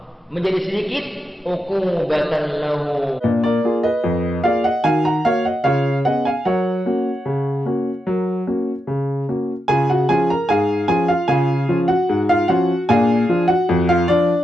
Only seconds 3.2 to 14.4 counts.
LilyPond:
\new Staff \with { instrumentName = "Upright piano" } { \time 2/4 \key fis \major \tempo 4 = 75 << { r16 <ais' d''>8 <b' dis''>8. <d'' eis''>16 <dis'' fis''>16 | <eis'' gis''>16 <fis'' ais''>16 <cis'' eis''>16 <dis'' fis''>16 <cis'' eis''>8 <dis'' fis''>16 <eis'' gis''>16 | <cis'' fis''>2~ | <cis'' fis''>4. r8 |
\key des \major <aes' aes''>16 <ges' ges''>16 <aes' aes''>16 <bes' bes''>16 <aes' f'' aes''>8 <aes' aes''>16 <f' f''>16 | <aes' f'' aes''>8. <ges' ges''>8 <f' f''>16 <ges' ges''>8 | <aes' f'' aes''>8. <ges' ges''>8 <f' f''>16 <d' d''>8 | } \\ { <ais, d'>8 <ais eis' gis'>8 eis,8 <ais eis' gis'>8 | <dis fis'>8 <ais fis'>8 <cis eis'>8 <b cis' gis'>8 | <fis ais'>8 <ais cis' fis'>8 cis8 <ais cis' fis'>8 | <fis ais'>8 <ais cis' fis'>8 cis8 <ais cis' fis'>8 |
<des f'>8 <f des' f'>8 aes,8 <f des' f'>8 | <des f'>8 <f des' f'>8 aes,8 <f des' f'>8 | <bes, d'>8 <f d' f'>8 f,8 <f f'>8 | } >> }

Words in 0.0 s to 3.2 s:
menjadi sedikit ukubatan lahu